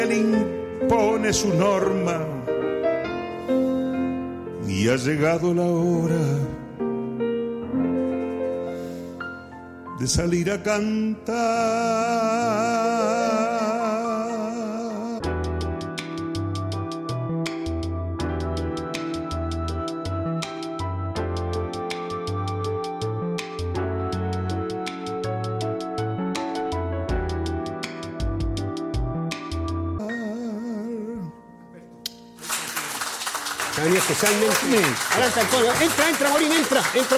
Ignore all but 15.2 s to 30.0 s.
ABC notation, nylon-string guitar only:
X:1
M:4/4
L:1/8
Q:"Swing 16ths" 1/4=81
K:Edor
V:1 name="Nylon-string guitar"
[E,B] [DGB] D2 [DGB] B G2 | [E,B] [DGB] D2 [DGB] B G2 | [=F,A] [DGA] D2 [DGA] A G ^F, | [F,A] [CEA] C2 [CEA] A E2 |
[E,G] [B,DG] B,2 [B,DG] G D2 |]